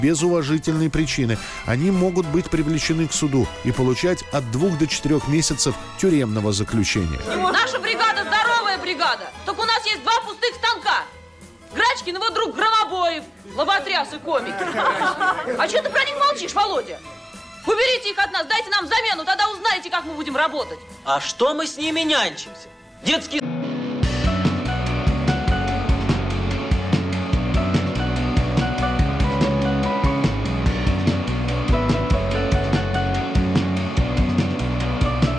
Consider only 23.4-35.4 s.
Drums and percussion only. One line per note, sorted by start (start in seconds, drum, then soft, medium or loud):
24.03 kick loud
24.03 crash loud
24.24 kick medium
24.24 ride medium
24.45 snare loud
24.45 ride loud
24.55 snare soft
24.65 ride medium
24.86 ride medium
25.07 kick medium
25.07 ride medium
25.28 snare loud
25.28 ride loud
25.48 kick loud
25.48 ride medium
25.68 ride medium
25.89 kick medium
25.89 ride medium
26.00 snare soft
26.09 snare loud
26.09 ride medium
26.30 ride medium
26.51 ride medium
26.71 kick medium
26.71 ride medium
26.93 snare loud
26.93 ride loud
27.13 ride medium
27.33 kick loud
27.33 ride loud
27.54 kick medium
27.54 ride medium
27.74 snare loud
27.74 ride loud
27.86 snare soft
27.95 ride medium
28.16 ride loud
28.37 kick medium
28.37 ride medium
28.57 snare loud
28.57 ride loud
28.78 ride medium
28.99 kick loud
28.99 ride medium
29.20 kick medium
29.20 ride medium
29.31 snare soft
29.41 snare loud
29.41 ride loud
29.61 ride medium
29.83 ride medium
30.04 kick medium
30.04 ride medium
30.24 snare loud
30.24 ride medium
30.45 ride medium
30.66 kick loud
30.66 crash medium
30.87 kick medium
30.87 ride medium
30.98 snare soft
31.07 snare loud
31.07 ride loud
31.27 ride medium
31.48 ride medium
31.68 kick medium
31.68 ride medium
31.89 snare loud
31.89 ride loud
32.10 kick loud
32.10 ride medium
32.31 ride loud
32.52 kick medium
32.52 ride medium
32.63 snare soft
32.73 snare loud
32.73 ride medium
32.94 ride medium
33.14 ride medium
33.35 kick medium
33.35 ride medium
33.55 snare loud
33.55 ride medium
33.77 ride medium
33.97 kick loud
33.97 ride medium
34.17 kick medium
34.17 ride medium
34.28 snare soft
34.38 snare loud
34.38 ride medium
34.49 snare soft
34.59 ride medium
34.80 ride medium
35.01 kick medium
35.01 ride medium
35.22 snare loud
35.22 ride loud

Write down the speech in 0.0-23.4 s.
без уважительной причины, они могут быть привлечены к суду и получать от двух до четырех месяцев тюремного заключения. Наша бригада здоровая бригада. Только у нас есть два пустых станка. Грачкин его друг Громобоев, лоботряс и комик. А что ты про них молчишь, Володя? Уберите их от нас, дайте нам замену, тогда узнаете, как мы будем работать. А что мы с ними нянчимся? Детский